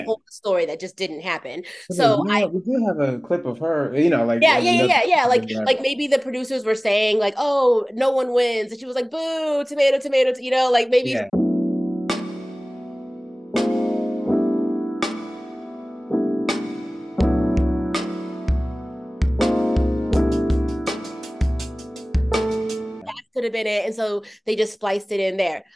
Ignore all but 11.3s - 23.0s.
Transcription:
<<
  \new Staff \with { instrumentName = "Grand piano" } { \time 4/4 \key d \major \tempo 4 = 82 r1 | r1 | r1 | r2. <a a'>4 | }
  \new Staff \with { instrumentName = "Grand piano" } { \time 4/4 \key d \major <fis a b d' e'>2. <gis ais bis dis' eis'>4 | <g a b d' e'>2~ <g a b d' e'>8 <g a b d' e'>4. | <fis a b d' e'>2. <gis ais bis dis' eis'>4 | <g a b d' e'>1 | }
  \new DrumStaff \with { instrumentName = "Drums" } \drummode { \time 4/4 r4 ss4 r4 ss4 | r4 ss4 r4 ss4 | bd8 bd8 ss8. bd16 r8. bd16 ss8 bd8 | <hh bd>16 hh16 <hh bd>16 hh16 <hh ss>16 hh16 hh16 <hh bd>16 hh16 hh16 hh16 bd16 <hh ss>16 hh16 hh8 | }
>>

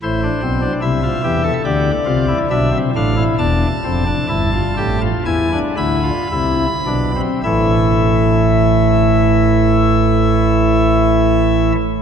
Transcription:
<<
  \new Staff \with { instrumentName = "Pipe organ" } { \time 4/4 \key a \minor \tempo 4 = 60 << { c''4 e''4 d''4 e''8 f''8 | a''2 gis''8 b''4. | <e a e''>1 | } \\ { e'16 d'16 c'16 d'16 e'16 f'16 g'16 a'16 g'8 f'16 e'16 d'16 c'16 d'16 e'16 | d'8 c'16 d'16 e'16 f'16 g'16 f'16 e'16 d'16 e'16 f'16 e'8 d'16 c'16 | e'1 | } >> }
  \new Staff \with { instrumentName = "Pipe organ" } { \clef bass \time 4/4 \key a \minor <a,, a,>8 <b,, b,>8 <c, c>8 <e, e>8 <d, d>8 <c, c>8 <b,, b,>8 <a,, a,>8 | <e,, e,>8 <f,, f,>8 <g,, g,>8 <a,, a,>8 <e, e>8 <d, d>8 <c, c>8 <b,, b,>8 | <a,, a,>1 | }
>>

